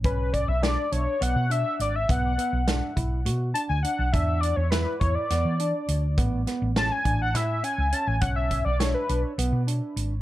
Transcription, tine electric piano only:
\new Staff \with { instrumentName = "Tine electric piano" } { \time 7/8 \key b \dorian \tempo 4 = 103 cis'4 d'8 d'8 b8 d'4 | b8 b8 d'8 e'8 fis'8 d'8 d'8 | d'4 e'8 e'8 b8 d'4 | b8 b8 cis'8 d'8 e'8 cis'8 cis'8 |
cis'4 d'8 d'8 b8 d'4 | }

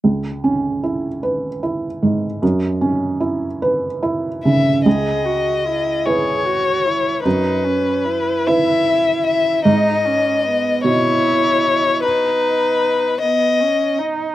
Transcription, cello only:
\new Staff \with { instrumentName = "Cello" } { \time 6/8 \key cis \dorian \tempo 4. = 50 r2. | r2. | gis'8 fis'8 e'8 gis'8 fis'8 e'8 | dis'8 cis'8 e'2 |
dis'8 cis'8 b8 e'4. | dis'4. b8 cis'8 dis'8 | }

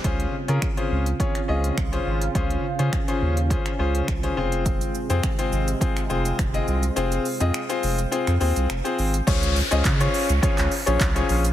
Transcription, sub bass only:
\new Staff \with { instrumentName = "Sub bass" } { \clef bass \time 4/4 \key des \lydian \tempo 4 = 104 des,8 r16 des16 r8 des,8 r8 des,8 c,8 aes,,8 | des,8 r16 des16 r8 ees,8. r16 des,8 c,8 f,,8~ | f,,8 r16 f,16 r8 aes,,8 r8 f,,8 f,,8 c,8 | f,,8 r16 f,16 r8 f,,8 r16 f,16 ees,16 c,16 f,,16 r16 aes,,8 |
des,8. des,16 des8 r16 des,16 r16 des,16 r16 bes,,16 c,8 bes,,8 | }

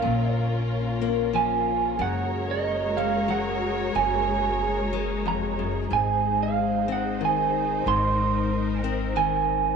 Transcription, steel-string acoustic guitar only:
\new Staff \with { instrumentName = "Steel-string acoustic guitar" } { \clef bass \time 3/4 \key ges \lydian \tempo 4 = 92 << { r4. bes4. | r4. aes4.~ | aes4. aes4.~ | aes4. c'4. |
r4. c'4. | } \\ { bes,2 f4 | ges,2 ges4 | ges,2 f,8 ges,8 | aes,2 ees4 |
aes,2 ees4 | } >> }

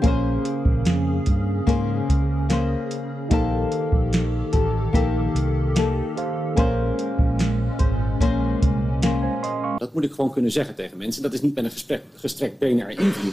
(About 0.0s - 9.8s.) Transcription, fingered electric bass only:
\new Staff \with { instrumentName = "Fingered electric bass" } { \clef bass \time 4/4 \key bes \dorian \tempo 4 = 73 bes,,8 r16 bes,,16 f,8 g,8 aes,8 des,4 r8 | bes,,8 r16 bes,,8. a,,8 bes,,8 c,4 r8 | bes,,8 r16 bes,,8. aes,,8 bes,,8 c,4 r8 | }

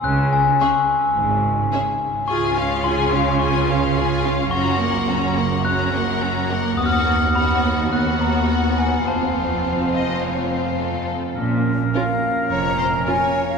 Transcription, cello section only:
\new Staff \with { instrumentName = "Cello section" } { \clef bass \time 4/4 \key cis \minor \tempo 4 = 106 cis4 r4 gis,4 r4 | \key bes \minor des1 | ges,1 | dis,1 |
f,2.~ f,8 r8 | bes,4 r4 f,4 r4 | }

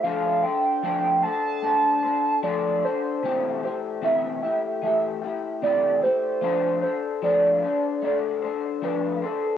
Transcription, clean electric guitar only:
\new Staff \with { instrumentName = "Clean electric guitar" } { \time 4/4 \key f \lydian \tempo 4 = 75 <f a d' a' c''>8 <d' a' c''>8 <f a d' a' c''>8 <d' a' c''>8 <a d' a' c''>8 <d' a' c''>8 <f a d' a' c''>8 <d' a' c''>8 | <c e a e' g'>8 <a e' g'>8 <c e a e' g'>8 <a e' g'>8 <e a e' g'>8 <a e' g'>8 <c e a e' g'>8 <a e' g'>8 | <f a d' a' c''>8 <d' a' c''>8 <f a d' a' c''>8 <d' a' c''>8 <a d' a' c''>8 <d' a' c''>8 <f a d' a'>8 <d' a' c''>8 | }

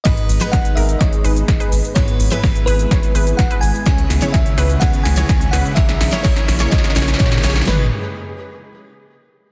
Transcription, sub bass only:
\new Staff \with { instrumentName = "Sub bass" } { \clef bass \time 4/4 \key gis \minor \tempo 4 = 126 gis,,8 gis,,8 gis,,8 gis,,8 gis,,8 gis,,8 gis,,8 gis,,8 | gis,,8 gis,,8 gis,,8 gis,,8 gis,,8 gis,,8 gis,,8 gis,,8 | cis,8 cis,8 cis,8 cis,8 cis,8 cis,8 cis,8 cis,8 | ais,,8 ais,,8 ais,,8 ais,,8 ais,,8 ais,,8 ais,8 ais,,8 |
gis,,8 r2. r8 | }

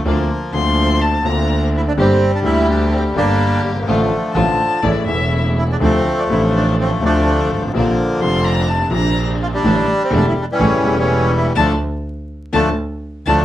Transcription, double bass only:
\new Staff \with { instrumentName = "Double bass" } { \clef bass \time 4/4 \key d \minor \tempo 4 = 125 d,8 r8 d,4. d,4. | g,,8 r8 d,4. g,,4 g,,8 | a,,8 r8 a,,8 r8 a,,8 e,,4. | d,8 r8 a,,4. d,4 gis,,8 |
bes,,8 r8 f,,4. bes,,4. | a,,8 r8 e,,8 r8 a,,8 e,,4. | d,8 r4. d,8 r4 d,8 | }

